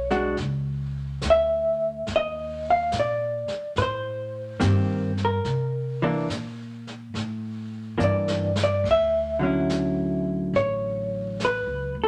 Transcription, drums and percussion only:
0.10 snare
0.37 brush sweep, snare
1.22 snare, hi-hat pedal
2.07 brush sweep, snare
2.92 snare, hi-hat pedal
3.48 snare
3.76 brush sweep, snare
4.60 snare, hi-hat pedal
5.17 snare
5.45 brush sweep, snare
6.30 snare, hi-hat pedal
6.87 snare
7.15 brush sweep, snare
8.00 hi-hat pedal
8.28 snare
8.56 snare
8.84 brush sweep, kick, snare, ride
9.69 snare, hi-hat pedal
10.55 brush sweep, snare
11.40 snare, hi-hat pedal

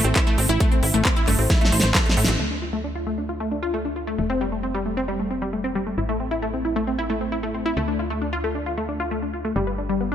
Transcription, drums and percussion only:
0.04 closed hi-hat
0.16 kick, clap, closed hi-hat
0.27 closed hi-hat
0.38 open hi-hat
0.60 kick, closed hi-hat
0.72 closed hi-hat
0.83 open hi-hat
0.94 closed hi-hat
1.05 kick, clap, closed hi-hat
1.16 closed hi-hat
1.28 clap, open hi-hat
1.39 open hi-hat
1.50 kick, snare, closed hi-hat
1.61 snare, closed hi-hat
1.72 open hi-hat
1.80 snare, closed hi-hat
1.95 kick, snare, clap, closed hi-hat
2.06 snare, closed hi-hat
2.17 open hi-hat
2.25 snare, closed hi-hat

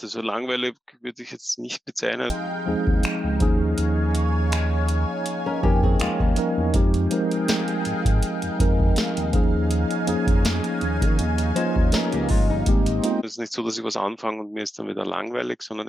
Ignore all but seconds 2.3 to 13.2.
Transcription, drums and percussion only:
2.30 closed hi-hat
2.87 kick
3.03 finger snap, closed hi-hat
3.40 kick, closed hi-hat
3.78 closed hi-hat
4.15 closed hi-hat
4.52 finger snap, closed hi-hat
4.88 closed hi-hat
5.26 closed hi-hat
5.63 kick
5.83 kick
6.00 finger snap, closed hi-hat
6.20 kick
6.36 closed hi-hat
6.74 kick, closed hi-hat
6.94 closed hi-hat
7.11 closed hi-hat
7.31 closed hi-hat
7.48 snare, closed hi-hat
7.68 closed hi-hat
7.85 closed hi-hat
8.05 kick, closed hi-hat
8.22 closed hi-hat
8.42 closed hi-hat
8.60 kick, closed hi-hat
8.80 kick
8.96 snare, closed hi-hat
9.17 closed hi-hat
9.33 kick, closed hi-hat
9.71 closed hi-hat
9.91 closed hi-hat
10.07 closed hi-hat
10.27 kick, closed hi-hat
10.45 snare, closed hi-hat
10.64 closed hi-hat
10.81 closed hi-hat
11.01 kick, closed hi-hat
11.19 closed hi-hat
11.38 closed hi-hat
11.56 closed hi-hat
11.76 kick
11.92 snare, closed hi-hat
12.12 closed hi-hat
12.29 kick, open hi-hat
12.66 kick, closed hi-hat
12.86 closed hi-hat
13.04 closed hi-hat

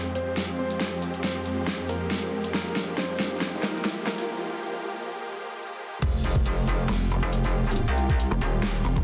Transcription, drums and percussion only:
0.15 closed hi-hat
0.37 snare, closed hi-hat
0.70 closed hi-hat
0.80 snare, closed hi-hat
1.02 closed hi-hat
1.14 closed hi-hat
1.24 snare, closed hi-hat
1.46 closed hi-hat
1.67 snare, closed hi-hat
1.89 closed hi-hat
2.11 snare, closed hi-hat
2.23 closed hi-hat
2.44 closed hi-hat
2.54 snare, closed hi-hat
2.76 snare, closed hi-hat
2.98 snare, closed hi-hat
3.20 snare, closed hi-hat
3.41 snare, closed hi-hat
3.63 snare, closed hi-hat
3.85 snare, closed hi-hat
4.07 snare
4.18 closed hi-hat
6.02 kick, closed hi-hat, crash
6.24 closed hi-hat
6.36 kick
6.46 closed hi-hat
6.67 closed hi-hat
6.89 snare, closed hi-hat
7.11 closed hi-hat
7.33 closed hi-hat
7.44 closed hi-hat
7.66 closed hi-hat
7.71 closed hi-hat
7.76 closed hi-hat
7.98 closed hi-hat
8.09 kick
8.20 closed hi-hat
8.41 closed hi-hat
8.63 snare, closed hi-hat
8.85 closed hi-hat
8.96 kick

